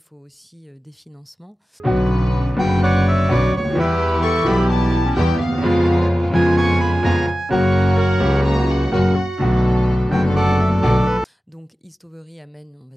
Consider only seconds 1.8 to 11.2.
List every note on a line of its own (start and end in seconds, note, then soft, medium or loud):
1.83 2.54 B1 medium
1.83 2.54 B1 loud
1.83 2.54 B2 medium
1.83 2.53 D3 medium
1.83 2.53 B3 medium
1.83 2.54 C#4 medium
1.83 2.55 F#4 medium
1.83 2.55 B4 medium
2.54 3.25 F#1 medium
2.54 3.26 F#1 loud
2.54 3.25 F#2 medium
2.54 3.26 C#3 medium
2.54 3.24 D3 medium
2.54 3.25 B3 medium
2.54 3.26 B4 medium
2.59 3.26 F#4 medium
2.59 2.81 G5 loud
2.83 3.55 C#5 medium
2.83 3.30 D5 medium
2.83 3.05 F#5 loud
3.08 3.29 E5 medium
3.29 3.49 B1 medium
3.29 3.49 B1 loud
3.29 3.49 B2 medium
3.29 3.49 D3 medium
3.29 3.49 B3 medium
3.29 3.49 C#4 medium
3.29 3.49 D4 medium
3.29 3.49 F#4 medium
3.29 3.49 B4 medium
3.29 3.52 D5 medium
3.53 3.76 D2 medium
3.53 3.79 C#5 medium
3.59 3.65 C#2 medium
3.64 3.71 D2 medium
3.70 3.76 D#2 medium
3.75 4.43 E2 loud
3.75 4.43 E3 medium
3.75 4.42 G3 medium
3.75 4.43 B3 medium
3.75 4.43 E4 medium
3.75 4.43 G4 medium
3.75 4.43 G4 loud
3.79 4.67 E4 medium
3.79 4.67 G4 medium
3.79 4.21 B4 medium
4.23 4.60 A4 loud
4.23 4.45 C#6 loud
4.45 5.13 B1 loud
4.45 5.13 B1 medium
4.45 5.13 B2 medium
4.45 5.12 E3 medium
4.45 5.13 G3 medium
4.45 5.13 B3 medium
4.45 5.13 E4 medium
4.45 5.13 G4 loud
4.45 5.14 G4 medium
4.45 4.70 B5 loud
4.59 4.72 G4 loud
4.69 5.05 E4 loud
4.69 5.13 A5 loud
5.05 5.18 C#4 medium
5.16 5.36 E2 loud
5.16 5.36 E2 medium
5.16 5.36 E3 medium
5.16 5.36 G3 medium
5.16 5.36 B3 medium
5.16 6.10 B3 medium
5.16 5.36 E4 medium
5.16 5.36 G4 medium
5.16 5.37 G4 loud
5.16 5.40 G5 loud
5.39 5.62 D#2 medium
5.39 6.18 F5 medium
5.47 5.52 D2 medium
5.52 5.58 D#2 medium
5.58 5.64 E2 medium
5.62 6.29 F2 loud
5.62 6.30 F2 loud
5.62 6.29 C#3 medium
5.62 6.30 F3 loud
5.62 6.30 G#3 medium
5.62 6.30 B3 loud
5.62 6.30 B3 medium
5.62 6.30 C#4 medium
5.62 6.30 F4 loud
5.62 6.31 F4 loud
6.31 7.00 F2 loud
6.31 6.99 C#3 medium
6.31 7.00 F3 loud
6.31 7.00 G#3 medium
6.31 7.00 B3 loud
6.31 7.01 B3 medium
6.31 7.00 C#4 medium
6.31 7.01 F4 loud
6.31 6.56 G#5 loud
6.36 7.01 F4 medium
6.57 7.26 G#5 medium
6.57 6.79 C#6 loud
6.81 6.91 B5 loud
7.03 7.23 F2 medium
7.03 7.23 C#3 medium
7.03 7.23 F3 medium
7.03 7.23 G#3 medium
7.03 7.23 B3 medium
7.03 7.24 B3 medium
7.03 7.24 C#4 medium
7.03 7.23 F4 medium
7.03 7.24 F4 medium
7.03 7.26 A#5 loud
7.27 7.49 G#5 medium
7.49 8.17 F#1 loud
7.49 8.17 F#2 medium
7.49 8.17 C#3 medium
7.49 8.18 F#3 medium
7.49 8.18 A#3 medium
7.49 8.18 C#4 medium
7.49 8.18 F#4 loud
7.49 8.19 F#4 medium
7.49 8.41 A#4 medium
7.49 8.41 C#5 medium
7.49 7.94 F#5 medium
7.97 8.19 A#4 loud
7.97 8.41 F#5 medium
8.20 8.88 C#2 medium
8.20 8.89 C#2 loud
8.20 8.88 C#3 medium
8.20 8.88 F#3 medium
8.20 8.89 A#3 medium
8.20 8.89 C#4 medium
8.20 8.89 F#4 medium
8.20 8.90 F#4 medium
8.20 8.43 G4 medium
8.45 8.89 F#4 medium
8.45 8.69 A#5 medium
8.70 9.64 F#5 medium
8.92 9.12 F#1 medium
8.92 9.12 F#2 medium
8.92 9.12 C#3 medium
8.92 9.12 F#3 medium
8.92 9.12 A#3 medium
8.92 9.13 A#3 medium
8.92 9.13 C#4 medium
8.92 9.12 F#4 medium
8.92 9.13 F#4 medium
8.92 9.17 A#4 medium
9.16 9.99 F#4 medium
9.38 10.07 B1 loud
9.38 10.08 B1 medium
9.38 10.07 B2 medium
9.38 10.06 D3 medium
9.38 10.07 A3 medium
9.38 10.08 B3 medium
9.38 10.08 D4 medium
9.38 10.08 A4 loud
9.42 10.09 F#4 medium
10.09 10.79 F#1 loud
10.09 10.79 F#1 medium
10.09 10.79 F#2 medium
10.09 10.78 D3 medium
10.09 10.78 A3 medium
10.09 10.79 B3 medium
10.09 10.79 D4 medium
10.09 10.79 A4 loud
10.09 10.22 G5 loud
10.13 10.80 F#4 medium
10.36 11.25 A4 medium
10.36 10.80 D5 medium
10.36 10.60 F#5 loud
10.59 10.70 E5 medium
10.82 11.02 B1 medium
10.82 11.03 B1 medium
10.82 11.02 B2 medium
10.82 11.02 D3 medium
10.82 11.02 A3 medium
10.82 11.02 B3 medium
10.82 11.02 D4 medium
10.82 11.03 F#4 medium
10.82 11.02 A4 loud
10.82 11.06 D5 loud
11.06 11.25 B1 medium
11.06 11.17 B4 medium
11.12 11.18 A#1 medium
11.19 11.24 B1 medium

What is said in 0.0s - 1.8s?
faut aussi des financements.